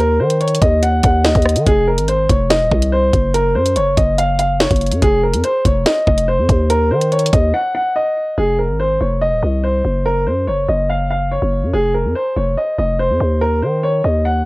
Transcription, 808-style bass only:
Already playing: D#2
0.20 D#3
0.62 D#2
1.04 D#2
1.35 D#2
1.56 D#3
1.67 F1
1.98 G#1
2.29 F1
2.61 D#1
2.71 C2
3.13 F#1
3.55 F#2
3.76 F#1
3.97 F#1
4.71 F#1
4.92 F#2
5.02 F1
5.34 F2
5.65 F1
6.07 F1
6.38 F2
6.49 D#2
6.91 D#3
7.33 D#2
8.38 F1
8.69 G#1
9.01 F1
9.32 D#1
9.43 C2
9.85 F#1
10.27 F#2
10.48 F#1
10.69 F#1
11.42 F#1
11.63 F#2
11.73 F1
12.05 F2
12.36 F1
12.78 F1
13.10 F2
13.20 D#2
13.62 D#3
14.04 D#2

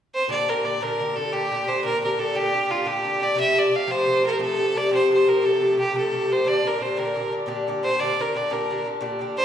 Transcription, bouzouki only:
0.28 A#2 D3 D4 G4
0.48 A#2 D3 D4 G4
0.63 A#2 D3 D4 G4
0.81 A#2 D3 D4 G4
1.00 A#2 D3 D4 G4
1.16 A#2 D3 D4 G4
1.32 A#2 D3 D4 G4
1.51 A#2 D3 D4 G4
1.67 A#2 D3 D4 G4
1.83 A#2 D3 D4 G4
2.03 A#2 D3 D4 G4
2.17 A#2 D3 D4 G4
2.35 A#2 D3 D4 G4
2.52 A#2 D3 D4 G4
2.69 A#2 D3 D4 G4
2.85 A#2 D3 D4 G4
3.03 A#2 D3 D4 G4
3.20 A#2 D3 D4 G4
3.35 C3 F3 A3 G4
3.53 C3 F3 A3 G4
3.69 C3 F3 A3 G4
3.87 C3 F3 A3 G4
4.06 C3 F3 A3 G4
4.22 C3 F3 A3 G4
4.39 C3 F3 A3 G4
4.57 C3 F3 A3 G4
4.74 C3 F3 A3 G4
4.90 C3 F3 A3 G4
5.08 C3 F3 A3 G4
5.25 C3 F3 A3 G4
5.42 C3 F3 A3 G4
5.60 C3 F3 A3 G4
5.77 C3 F3 A3 G4
5.93 C3 F3 A3 G4
6.12 C3 F3 A3 G4
6.27 C3 F3 A3 G4
6.44 A#2 D3 D4 G4
6.63 A#2 D3 D4 G4
6.80 A#2 D3 D4 G4
6.96 A#2 D3 D4 G4
7.15 A#2 D3 D4 G4
7.31 A#2 D3 D4 G4
7.46 A#2 D3 D4 G4
7.67 A#2 D3 D4 G4
7.83 A#2 D3 D4 G4
8.00 A#2 D3 D4 G4
8.18 A#2 D3 D4 G4
8.34 A#2 D3 D4 G4
8.50 A#2 D3 D4 G4
8.70 A#2 D3 D4 G4
8.85 A#2 D3 D4 G4
9.01 A#2 D3 D4 G4
9.19 A#2 D3 D4 G4
9.37 A#2 D3 D4 G4

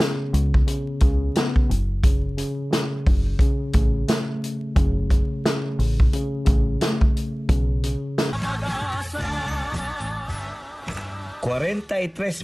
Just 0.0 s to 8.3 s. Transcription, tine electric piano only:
Already playing: B3
0.00 C#3
0.67 C#3
1.03 C#3
1.37 B3
2.03 C#3
2.37 C#3
2.71 C#3
3.41 C#3
3.74 C#3
4.08 A3
4.76 C#3
5.11 C#3
5.46 C#3
6.13 C#3
6.45 C#3
6.81 A3
7.49 C#3
7.84 C#3
8.18 C#3

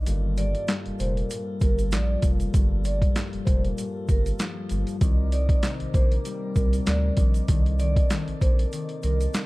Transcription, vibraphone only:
0.38 D5
1.00 C5
1.61 A#4
1.93 D5
2.85 D5
3.45 C5
4.10 A#4
5.33 D5
5.94 C5
6.56 A#4
6.86 D5
7.79 D5
8.41 C5
9.04 A#4

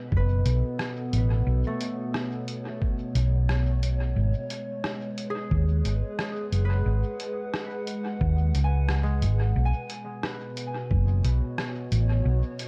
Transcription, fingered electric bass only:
0.12 F#1
0.46 B1
1.13 A1
1.47 B1
3.15 B1
4.16 G#1
5.51 D#2
5.85 G#1
6.52 F#1
6.86 G#1
8.21 D#2
8.55 C#2
9.22 G#1
9.56 B1
10.91 F#1
11.24 B1
11.92 A1
12.25 B1

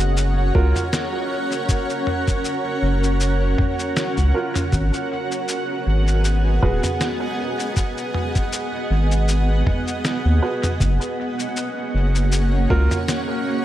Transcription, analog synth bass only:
Already playing: F#1
0.55 C#2
2.83 F#1
4.18 C#2
4.73 G#1
5.87 G#1
6.63 D#1
8.91 G#1
10.26 D#2
10.80 F#1
11.95 F#1
12.70 C#2

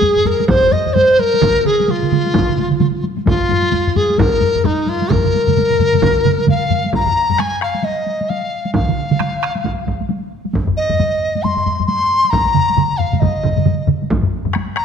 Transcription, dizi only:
Already playing: G#4
0.26 A#4
0.48 C5
0.72 D#5
0.93 C5
1.19 A#4
1.66 G#4
1.90 F4
3.28 F4
3.96 G#4
4.18 A#4
4.65 D#4
4.89 F4
5.11 A#4
6.49 F5
6.94 A#5
7.39 G#5
7.62 F5
7.84 D#5
8.29 F5
8.74 F5
10.77 D#5
11.43 C6
11.86 C6
12.30 A#5
12.97 F5
13.20 D#5
14.77 A#5

